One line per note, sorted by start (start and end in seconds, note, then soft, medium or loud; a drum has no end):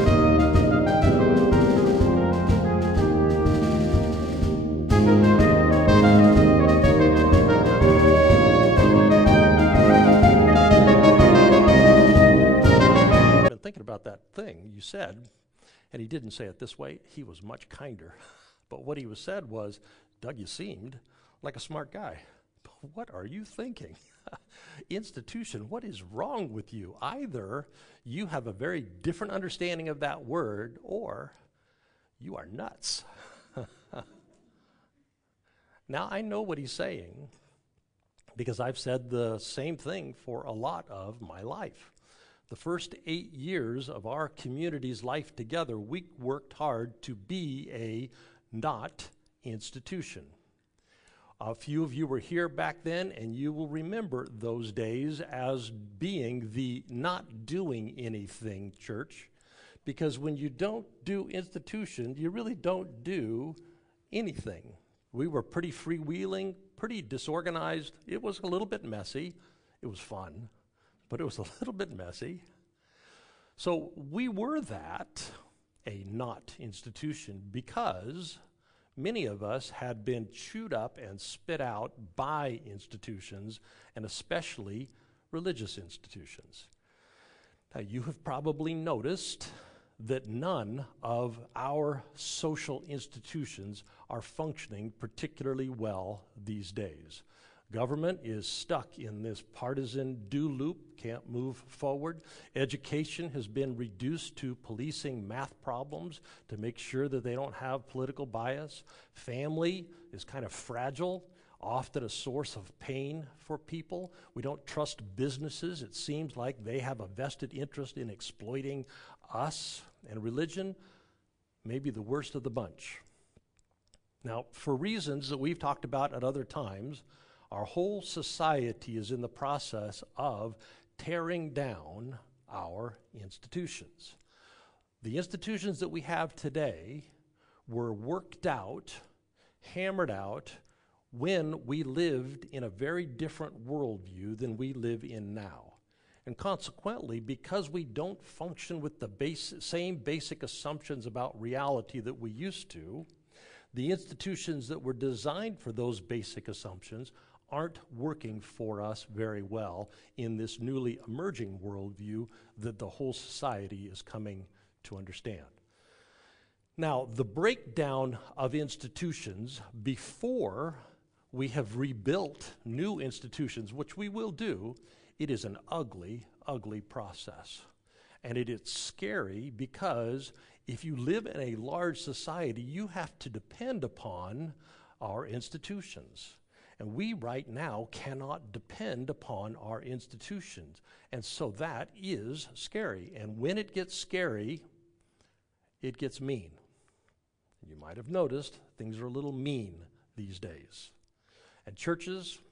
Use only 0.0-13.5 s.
0.00 0.99 D#3 medium
0.00 1.02 A#3 medium
0.05 0.47 D#2 medium
0.05 1.04 D#4 medium
0.05 0.36 D#5 medium
0.05 0.36 D#5 loud
0.05 concert bass drum medium
0.05 snare medium
0.23 0.28 G3 medium
0.23 0.28 A#3 medium
0.23 0.28 D#4 medium
0.39 0.45 G3 medium
0.39 0.45 A#3 medium
0.39 0.45 D#4 medium
0.39 0.46 F5 medium
0.39 0.46 F5 loud
0.39 snare medium
0.54 0.91 A#1 medium
0.54 0.62 D#5 medium
0.54 0.62 D#5 loud
0.54 concert bass drum medium
0.54 snare medium
0.71 0.77 G3 medium
0.71 0.77 A#3 medium
0.71 0.77 D#4 medium
0.71 0.78 F5 medium
0.86 0.92 G3 medium
0.86 0.92 A#3 medium
0.86 0.93 D#4 medium
0.86 1.02 G5 loud
0.86 1.03 G5 medium
0.86 snare medium
1.02 1.46 E2 medium
1.02 1.48 G3 medium
1.02 1.96 G3 medium
1.02 1.48 A#3 medium
1.02 1.96 A#3 medium
1.02 1.48 C4 medium
1.02 2.02 G4 medium
1.02 1.10 E5 loud
1.02 1.20 E5 medium
1.02 concert bass drum medium
1.02 snare medium
1.02 crash soft
1.19 1.52 C5 medium
1.19 1.49 C5 medium
1.36 snare medium
1.51 1.94 E2 medium
1.51 1.97 G3 medium
1.51 1.97 A#3 medium
1.51 1.97 C4 medium
1.51 1.62 A#4 medium
1.51 1.79 A#4 medium
1.51 concert bass drum medium
1.51 snare medium
1.77 1.80 G#4 medium
1.77 1.85 G#4 medium
1.84 2.01 G4 medium
1.84 1.92 G4 medium
1.99 2.43 F2 medium
1.99 2.97 F3 medium
1.99 2.97 G#3 medium
1.99 2.93 C4 medium
1.99 2.97 F4 medium
1.99 2.16 C5 medium
1.99 2.08 C5 medium
1.99 concert bass drum medium
1.99 snare medium
2.16 2.31 A#4 medium
2.16 2.34 A#4 medium
2.32 2.47 C5 medium
2.32 2.49 C5 medium
2.32 snare soft
2.48 2.91 F2 medium
2.48 2.55 A#4 medium
2.48 2.57 A#4 medium
2.48 concert bass drum medium
2.48 snare medium
2.64 2.79 G#4 medium
2.64 2.80 G#4 medium
2.81 2.96 G#4 medium
2.81 2.90 G#4 medium
2.81 snare soft
2.97 3.40 D#2 medium
2.97 4.71 D#3 medium
2.97 4.71 A#3 medium
2.97 4.75 A#3 medium
2.97 4.71 D#4 medium
2.97 3.39 G4 medium
2.97 4.71 G4 medium
2.97 4.72 G4 medium
2.97 concert bass drum medium
2.97 snare medium
3.29 snare medium
3.45 3.88 D#2 medium
3.45 3.60 G4 medium
3.45 concert bass drum medium
3.45 snare medium
3.62 3.92 F4 medium
3.93 4.37 D#2 medium
3.93 4.17 D#4 medium
3.93 concert bass drum medium
3.93 snare medium
4.19 4.25 C#4 medium
4.26 4.41 C4 medium
4.42 4.85 D#2 medium
4.42 4.53 G4 medium
4.42 concert bass drum medium
4.42 snare medium
4.68 4.71 D#4 medium
4.76 4.83 F4 medium
4.88 5.31 G#2 medium
4.88 6.79 D#3 medium
4.88 6.79 C4 medium
4.88 5.40 F4 loud
4.88 4.97 G#4 medium
4.88 5.06 G#4 medium
4.88 4.98 G#4 loud
4.88 concert bass drum medium
4.88 snare medium
4.88 crash medium
5.06 5.13 G#3 medium
5.06 5.13 C4 medium
5.06 5.13 D#4 medium
5.06 5.13 A#4 medium
5.06 5.12 A#4 medium
5.06 5.14 A#4 loud
5.22 5.28 G#3 medium
5.22 5.28 C4 medium
5.22 5.29 D#4 medium
5.22 5.29 C5 medium
5.22 5.38 C5 medium
5.22 5.41 C5 loud
5.22 snare medium
5.38 5.79 D#2 medium
5.38 5.86 D#4 medium
5.38 5.68 D#5 medium
5.38 5.69 D#5 medium
5.38 5.73 D#5 loud
5.38 concert bass drum medium
5.38 snare medium
5.55 5.61 G#3 medium
5.55 5.61 C4 medium
5.55 5.61 D#4 medium
5.70 5.77 G#3 medium
5.70 5.77 C4 medium
5.70 5.77 D#4 medium
5.70 5.78 C#5 medium
5.70 5.86 C#5 medium
5.70 5.87 C#5 loud
5.70 snare medium
5.86 6.28 G#2 medium
5.86 6.32 D#4 medium
5.86 6.03 C5 loud
5.86 5.94 C5 loud
5.86 6.03 C5 loud
5.86 concert bass drum medium
5.86 snare medium
6.02 6.10 G#3 medium
6.02 6.10 C4 medium
6.02 6.10 D#4 medium
6.02 6.19 F5 medium
6.02 6.21 F5 loud
6.02 6.11 F5 medium
6.18 6.26 G#3 medium
6.18 6.26 C4 medium
6.18 6.26 D#4 medium
6.18 6.24 D#5 medium
6.18 6.35 D#5 medium
6.18 6.34 D#5 medium
6.34 6.76 D#2 medium
6.34 6.81 C4 medium
6.34 6.40 D#5 medium
6.34 6.46 D#5 medium
6.34 6.62 D#5 loud
6.34 concert bass drum medium
6.34 snare medium
6.52 6.58 G#3 medium
6.52 6.58 C4 medium
6.52 6.58 D#4 medium
6.58 6.62 C#5 medium
6.58 6.64 C#5 medium
6.58 6.67 C#5 loud
6.67 6.75 G#3 medium
6.67 6.74 C4 medium
6.67 6.74 D#4 medium
6.67 6.82 D#5 medium
6.67 6.75 D#5 loud
6.67 6.76 D#5 medium
6.67 snare medium
6.83 7.24 D#2 medium
6.83 8.78 G3 medium
6.83 7.29 A#3 medium
6.83 8.74 D#4 medium
6.83 6.98 C#5 loud
6.83 6.90 C#5 loud
6.83 6.91 C#5 loud
6.83 concert bass drum medium
6.83 snare medium
6.83 crash soft
6.98 7.06 G3 medium
6.98 7.06 A#3 medium
6.98 7.06 D#4 medium
6.98 7.14 C5 loud
6.98 7.07 C5 medium
6.98 7.07 C5 loud
7.15 7.23 G3 medium
7.15 7.23 A#3 medium
7.15 7.23 D#4 medium
7.15 7.21 C5 medium
7.15 7.23 C5 loud
7.15 7.31 C5 medium
7.15 snare medium
7.31 7.73 A#1 medium
7.31 7.77 A#3 medium
7.31 7.47 C#5 medium
7.31 7.39 C#5 loud
7.31 7.40 C#5 medium
7.31 concert bass drum medium
7.31 snare medium
7.48 7.54 G3 medium
7.48 7.54 A#3 medium
7.48 7.54 D#4 medium
7.48 7.54 A#4 medium
7.48 7.63 A#4 loud
7.48 7.56 A#4 medium
7.64 7.70 G3 medium
7.64 7.70 A#3 medium
7.64 7.70 D#4 medium
7.64 7.70 C5 medium
7.64 7.82 C5 loud
7.64 7.72 C5 medium
7.64 snare medium
7.80 8.21 D#2 loud
7.80 8.26 G4 loud
7.80 8.79 C#5 loud
7.80 8.73 C#5 loud
7.80 8.47 C#5 loud
7.80 concert bass drum medium
7.80 snare medium
7.96 8.02 G3 medium
7.96 8.02 A#3 medium
7.96 8.02 D#4 medium
8.12 8.18 G3 medium
8.12 8.18 A#3 medium
8.12 8.18 D#4 medium
8.28 8.65 A#1 medium
8.28 8.73 F4 loud
8.28 concert bass drum medium
8.28 snare medium
8.45 8.51 G3 medium
8.45 8.51 A#3 medium
8.45 8.51 D#4 medium
8.62 8.68 G3 medium
8.62 8.67 A#3 medium
8.62 8.68 D#4 medium
8.62 snare medium
8.76 9.18 G#1 medium
8.76 10.68 G#3 medium
8.76 9.22 D#4 loud
8.76 10.67 D#4 medium
8.76 8.83 C5 loud
8.76 8.95 C5 loud
8.76 8.92 C5 loud
8.76 concert bass drum medium
8.76 snare medium
8.76 crash soft
8.92 9.00 G#3 medium
8.92 9.00 C4 medium
8.92 9.00 D#4 medium
8.92 9.00 C#5 medium
8.92 9.09 C#5 loud
8.92 8.99 C#5 loud
9.09 9.16 G#3 medium
9.09 9.16 C4 medium
9.09 9.16 D#4 medium
9.09 9.17 D#5 loud
9.09 9.25 D#5 loud
9.09 9.16 D#5 loud
9.09 snare medium
9.25 9.66 D#2 loud
9.25 9.71 D#4 loud
9.25 9.56 G5 loud
9.25 9.60 G5 loud
9.25 concert bass drum medium
9.25 snare medium
9.42 9.48 G#3 medium
9.42 9.48 C4 medium
9.42 9.48 D#4 medium
9.58 9.65 G#3 medium
9.58 9.65 C4 medium
9.58 9.65 D#4 medium
9.58 9.74 F5 loud
9.58 9.75 F5 loud
9.58 9.74 F5 medium
9.58 snare medium
9.74 10.15 G#1 loud
9.74 10.19 C4 loud
9.74 9.92 D#5 loud
9.74 9.89 D#5 loud
9.74 9.90 D#5 loud
9.74 concert bass drum medium
9.74 snare medium
9.89 9.96 G#3 medium
9.89 9.96 C4 medium
9.89 9.96 D#4 medium
9.89 9.97 G5 loud
9.89 10.07 G5 loud
9.89 10.06 G5 loud
10.06 10.13 G#3 medium
10.06 10.12 C4 medium
10.06 10.13 D#4 medium
10.06 10.22 F5 loud
10.06 10.12 F5 medium
10.06 10.14 F5 medium
10.22 10.63 D#2 loud
10.22 11.15 G#4 loud
10.22 10.33 F5 loud
10.22 10.45 F5 loud
10.22 concert bass drum medium
10.22 snare medium
10.40 10.45 G#3 medium
10.40 10.45 C4 medium
10.40 10.45 D#4 medium
10.47 10.50 D#5 medium
10.47 10.54 D#5 medium
10.47 10.51 D#5 loud
10.54 10.61 G#3 medium
10.54 10.60 C4 medium
10.54 10.61 D#4 medium
10.54 10.69 F5 loud
10.54 10.70 F5 loud
10.54 snare medium
10.70 11.11 C2 loud
10.70 12.47 G#3 loud
10.70 12.47 D#4 loud
10.70 10.86 D#5 loud
10.70 10.78 D#5 loud
10.70 concert bass drum medium
10.70 snare medium
10.70 crash soft
10.86 10.92 G#3 medium
10.86 10.92 C4 medium
10.86 10.92 D#4 medium
10.86 10.94 C#5 loud
10.86 11.02 C#5 loud
11.03 11.09 G#3 medium
11.03 11.09 C4 medium
11.03 11.09 D#4 medium
11.03 11.09 C#5 loud
11.03 11.10 C#5 loud
11.03 11.18 C#5 loud
11.03 snare medium
11.19 11.59 C2 loud
11.19 11.69 F4 loud
11.19 11.35 D#5 loud
11.19 11.34 D#5 loud
11.19 11.25 D#5 loud
11.19 concert bass drum loud
11.19 snare medium
11.35 11.41 G#3 medium
11.35 11.41 C4 medium
11.35 11.41 D#4 medium
11.35 11.50 C5 loud
11.35 11.42 C5 loud
11.50 11.57 G#3 medium
11.50 11.57 C4 medium
11.50 11.57 D#4 medium
11.50 11.67 C#5 loud
11.50 11.59 C#5 loud
11.50 11.58 C#5 loud
11.50 snare medium
11.66 12.08 C2 loud
11.66 12.16 D#4 loud
11.66 12.59 D#5 loud
11.66 12.32 D#5 loud
11.66 12.60 D#5 loud
11.66 concert bass drum medium
11.66 snare medium
11.84 11.90 G#3 medium
11.84 11.89 C4 medium
11.84 11.90 D#4 medium
12.00 12.06 G#3 medium
12.00 12.06 C4 medium
12.00 12.06 D#4 medium
12.15 12.56 C2 loud
12.15 13.32 C4 loud
12.15 concert bass drum medium
12.15 snare medium
12.32 12.38 G#3 medium
12.32 12.38 C4 medium
12.32 12.38 D#4 medium
12.49 12.55 G#3 medium
12.49 12.55 C4 medium
12.49 12.55 D#4 medium
12.63 13.04 A#1 loud
12.63 13.49 G3 medium
12.63 13.49 C#4 loud
12.63 12.70 A#4 loud
12.63 12.80 A#4 loud
12.63 12.79 A#4 loud
12.63 concert bass drum medium
12.63 snare medium
12.63 crash medium
12.79 12.87 G3 medium
12.79 12.87 C#4 medium
12.79 12.86 G4 medium
12.79 12.94 C5 loud
12.79 12.87 C5 loud
12.94 13.02 G3 medium
12.94 13.03 C#4 medium
12.94 13.02 G4 medium
12.94 13.02 C#5 loud
12.94 13.11 C#5 loud
12.94 13.03 C#5 loud
12.94 snare medium
13.11 13.49 A#1 loud
13.11 13.41 D#5 loud
13.11 13.42 D#5 loud
13.11 concert bass drum medium
13.11 snare medium
13.28 13.34 G3 medium
13.28 13.34 C#4 medium
13.28 13.34 G4 medium
13.43 13.49 G3 medium
13.43 13.49 C#4 medium
13.43 13.49 G4 medium
13.43 13.49 C#5 loud
13.43 snare medium